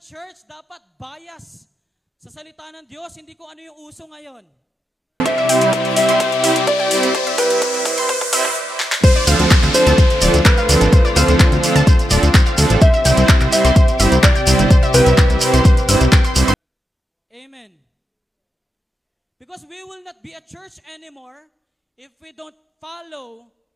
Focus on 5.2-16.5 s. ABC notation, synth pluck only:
X:1
M:4/4
L:1/16
Q:1/4=127
K:Ddor
V:1 name="Synth pluck"
c e g z4 c' c z e z2 g z2 | c e g z4 c' c z e z4 z | [cc'] [dd'] [ff'] z4 [aa'] [cc'] z [dd'] z2 [ff'] z2 | [cc'] [dd'] [ff'] z4 [aa'] [cc'] z [dd'] z2 [ff'] z2 |
[cc'] [ee'] [gg'] z4 c' [cc'] z [ee'] z2 [gg'] z2 | [cc'] [ee'] [gg'] z4 c' [cc'] z e' z [gg'] c' z c' |]